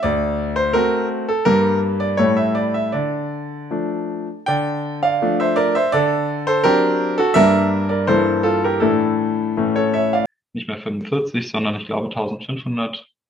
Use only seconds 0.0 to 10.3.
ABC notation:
X:1
M:2/4
L:1/16
Q:1/4=82
K:Dm
V:1 name="Grand piano"
d3 c B3 A | B3 d ^c e d e | d4 z4 | [dg]3 [df]2 [ce] [Bd] [ce] |
[Ad]3 [Ac] [GB]3 [^FA] | [Be]3 [Bd] [Ac]2 [FA] [GB] | [EA]4- [EA] [A^c] [ce] [df] |]
V:2 name="Grand piano"
D,,4 [A,C^F]4 | [G,,G,B,G]4 [A,,G,A,E]4 | D,4 [F,A,D]4 | D,4 [F,A,D]4 |
D,4 [^F,CD]4 | [G,,G,B,D]4 [G,,E,B,E]4 | [A,,E,A,D]4 [A,,E,A,^C]4 |]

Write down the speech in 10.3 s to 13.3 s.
nicht mehr 45, sondern ich glaube 1500